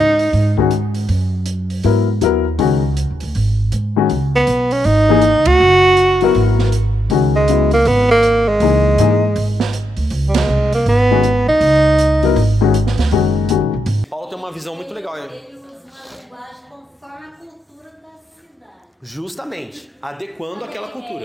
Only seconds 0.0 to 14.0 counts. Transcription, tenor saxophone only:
0, 0, Header, 1, 2, 480
1, 0, Start_track
1, 0, Tempo, 375940
1, 1393, Time_signature, 4, 2, 24, 8
1, 17928, End_track
2, 0, Start_track
2, 0, Title_t, "Tenor saxophone"
2, 0, Program_c, 0, 66
2, 0, Note_on_c, 0, 63, 96
2, 764, Note_off_c, 0, 63, 0
2, 5562, Note_on_c, 0, 59, 80
2, 6032, Note_on_c, 0, 61, 78
2, 6052, Note_off_c, 0, 59, 0
2, 6199, Note_on_c, 0, 63, 95
2, 6218, Note_off_c, 0, 61, 0
2, 6982, Note_on_c, 0, 66, 107
2, 7001, Note_off_c, 0, 63, 0
2, 8421, Note_off_c, 0, 66, 0
2, 9396, Note_on_c, 0, 56, 80
2, 9835, Note_off_c, 0, 56, 0
2, 9872, Note_on_c, 0, 58, 90
2, 10054, Note_on_c, 0, 59, 94
2, 10073, Note_off_c, 0, 58, 0
2, 10348, Note_off_c, 0, 59, 0
2, 10359, Note_on_c, 0, 58, 100
2, 10829, Note_on_c, 0, 56, 85
2, 10848, Note_off_c, 0, 58, 0
2, 12440, Note_off_c, 0, 56, 0
2, 13133, Note_on_c, 0, 55, 52
2, 13240, Note_on_c, 0, 56, 80
2, 13259, Note_off_c, 0, 55, 0
2, 13709, Note_off_c, 0, 56, 0
2, 13717, Note_on_c, 0, 58, 69
2, 13872, Note_off_c, 0, 58, 0
2, 13897, Note_on_c, 0, 59, 91
2, 14617, Note_off_c, 0, 59, 0
2, 14662, Note_on_c, 0, 63, 97
2, 16047, Note_off_c, 0, 63, 0
2, 17928, End_track
0, 0, End_of_file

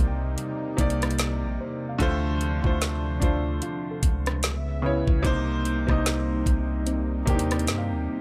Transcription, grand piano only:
0, 0, Header, 1, 2, 480
1, 0, Start_track
1, 0, Tempo, 810811
1, 1185, Time_signature, 4, 2, 24, 8
1, 4858, End_track
2, 0, Start_track
2, 0, Title_t, "Grand piano"
2, 0, Program_c, 0, 0
2, 0, Control_c, 0, 64, 127
2, 0, Note_on_c, 0, 48, 87
2, 0, Note_on_c, 0, 58, 77
2, 0, Note_on_c, 0, 63, 78
2, 0, Note_on_c, 0, 72, 125
2, 0, Note_on_c, 0, 74, 98
2, 413, Note_off_c, 0, 48, 0
2, 417, Note_off_c, 0, 58, 0
2, 420, Note_off_c, 0, 63, 0
2, 425, Note_off_c, 0, 74, 0
2, 454, Note_on_c, 0, 48, 93
2, 462, Note_on_c, 0, 58, 85
2, 470, Note_on_c, 0, 63, 81
2, 478, Note_on_c, 0, 74, 105
2, 1139, Note_off_c, 0, 48, 0
2, 1143, Note_off_c, 0, 58, 0
2, 1147, Note_off_c, 0, 63, 0
2, 1151, Note_off_c, 0, 74, 0
2, 1175, Note_on_c, 0, 50, 118
2, 1181, Note_on_c, 0, 57, 103
2, 1189, Note_on_c, 0, 65, 108
2, 1194, Control_c, 0, 64, 0
2, 1197, Note_off_c, 0, 72, 0
2, 1197, Note_on_c, 0, 72, 127
2, 1300, Control_c, 0, 64, 127
2, 1532, Note_off_c, 0, 50, 0
2, 1535, Note_off_c, 0, 57, 0
2, 1539, Note_off_c, 0, 65, 0
2, 1543, Note_off_c, 0, 72, 0
2, 1553, Note_on_c, 0, 50, 84
2, 1561, Note_on_c, 0, 57, 78
2, 1568, Note_on_c, 0, 65, 82
2, 1576, Note_on_c, 0, 72, 96
2, 1879, Note_off_c, 0, 50, 0
2, 1883, Note_off_c, 0, 57, 0
2, 1887, Note_off_c, 0, 65, 0
2, 1891, Note_off_c, 0, 72, 0
2, 1893, Note_on_c, 0, 62, 78
2, 1901, Note_on_c, 0, 57, 73
2, 1908, Note_on_c, 0, 65, 78
2, 1916, Note_on_c, 0, 72, 88
2, 2619, Note_off_c, 0, 62, 0
2, 2623, Note_off_c, 0, 57, 0
2, 2627, Note_off_c, 0, 65, 0
2, 2631, Note_off_c, 0, 72, 0
2, 2633, Control_c, 0, 64, 0
2, 2750, Control_c, 0, 64, 127
2, 2855, Note_on_c, 0, 49, 87
2, 2861, Note_on_c, 0, 59, 76
2, 2870, Note_on_c, 0, 64, 76
2, 2878, Note_on_c, 0, 73, 91
2, 3087, Note_off_c, 0, 49, 0
2, 3090, Note_off_c, 0, 59, 0
2, 3093, Note_on_c, 0, 48, 114
2, 3094, Note_off_c, 0, 64, 0
2, 3098, Note_off_c, 0, 73, 0
2, 3101, Note_on_c, 0, 58, 101
2, 3109, Note_on_c, 0, 63, 100
2, 3113, Control_c, 0, 64, 0
2, 3116, Note_on_c, 0, 72, 127
2, 3215, Control_c, 0, 64, 127
2, 3451, Note_off_c, 0, 48, 0
2, 3455, Note_off_c, 0, 58, 0
2, 3458, Note_off_c, 0, 63, 0
2, 3462, Note_off_c, 0, 72, 0
2, 3474, Note_on_c, 0, 48, 90
2, 3482, Note_on_c, 0, 58, 84
2, 3490, Note_on_c, 0, 63, 82
2, 3497, Note_on_c, 0, 75, 95
2, 4253, Note_off_c, 0, 48, 0
2, 4257, Note_off_c, 0, 58, 0
2, 4261, Note_off_c, 0, 63, 0
2, 4265, Note_off_c, 0, 75, 0
2, 4295, Note_on_c, 0, 48, 94
2, 4302, Note_on_c, 0, 58, 83
2, 4311, Note_on_c, 0, 62, 65
2, 4319, Note_on_c, 0, 67, 103
2, 4349, Note_on_c, 0, 63, 83
2, 4353, Note_off_c, 0, 62, 0
2, 4858, Note_off_c, 0, 48, 0
2, 4858, Note_off_c, 0, 58, 0
2, 4858, Note_off_c, 0, 63, 0
2, 4858, Note_off_c, 0, 67, 0
2, 4858, End_track
0, 0, End_of_file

